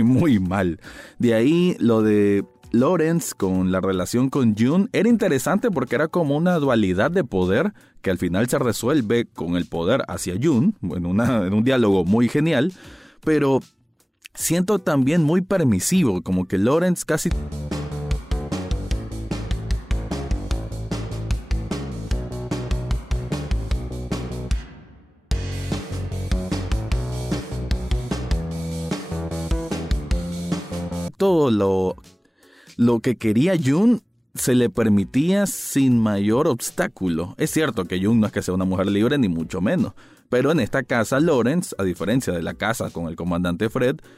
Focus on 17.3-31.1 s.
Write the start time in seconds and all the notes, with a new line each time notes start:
17.31 D2, kick, closed hi-hat
17.52 D2, closed hi-hat
17.71 D2, snare, closed hi-hat
17.91 D2, closed hi-hat
18.11 kick, closed hi-hat
18.31 D2, kick, closed hi-hat
18.51 F#2, snare, closed hi-hat
18.71 G1, kick, open hi-hat
18.91 A1, kick, closed hi-hat
19.11 A1, closed hi-hat
19.31 A1, snare, closed hi-hat
19.51 A1, kick, closed hi-hat
19.71 kick, closed hi-hat
19.91 A1, kick, closed hi-hat
20.11 C#2, snare, closed hi-hat
20.31 G1, kick, open hi-hat
20.51 A1, kick, closed hi-hat
20.71 A1, closed hi-hat
20.91 A1, snare, closed hi-hat
21.11 A1, snare, closed hi-hat
21.31 kick, closed hi-hat
21.51 A1, kick, closed hi-hat
21.71 C#2, snare, closed hi-hat
21.91 A1, open hi-hat
22.11 B1, kick, closed hi-hat
22.31 B1, closed hi-hat
22.51 B1, snare, closed hi-hat
22.71 B1, kick, closed hi-hat
22.91 kick, closed hi-hat
23.11 B1, kick, closed hi-hat
23.31 D2, snare, closed hi-hat
23.51 A1, kick, open hi-hat
23.71 B1, kick, closed hi-hat
23.91 B1, closed hi-hat
24.11 B1, snare, closed hi-hat
24.30 B1, closed hi-hat
24.51 kick, crash
25.31 F#1, kick, crash
25.51 hi-hat pedal, open hi-hat
25.71 snare, hi-hat pedal, open hi-hat
25.91 F#1, snare, hi-hat pedal, open hi-hat
26.11 F#1, hi-hat pedal, open hi-hat
26.31 F#2, kick, hi-hat pedal, open hi-hat
26.51 F#1, snare, hi-hat pedal, open hi-hat
26.71 A1, kick, hi-hat pedal, open hi-hat
26.91 B1, kick, hi-hat pedal, open hi-hat
27.11 hi-hat pedal, open hi-hat
27.31 snare, hi-hat pedal, open hi-hat
27.51 B1, hi-hat pedal, open hi-hat
27.71 B1, kick, hi-hat pedal, open hi-hat
27.91 B2, kick, hi-hat pedal, open hi-hat
28.11 B1, snare, hi-hat pedal, open hi-hat
28.31 E2, kick, hi-hat pedal, open hi-hat
28.51 hi-hat pedal, open hi-hat
28.71 hi-hat pedal, open hi-hat
28.91 snare, hi-hat pedal, open hi-hat
29.11 E2, hi-hat pedal, open hi-hat
29.31 E2, hi-hat pedal, open hi-hat
29.51 E3, kick, hi-hat pedal, open hi-hat
29.71 E2, snare, hi-hat pedal, open hi-hat
29.91 D2, kick, hi-hat pedal, open hi-hat
30.11 F2, kick, hi-hat pedal, open hi-hat
30.31 hi-hat pedal, open hi-hat
30.51 snare, hi-hat pedal, open hi-hat
30.71 F2, snare, hi-hat pedal, open hi-hat
30.91 F2, hi-hat pedal, open hi-hat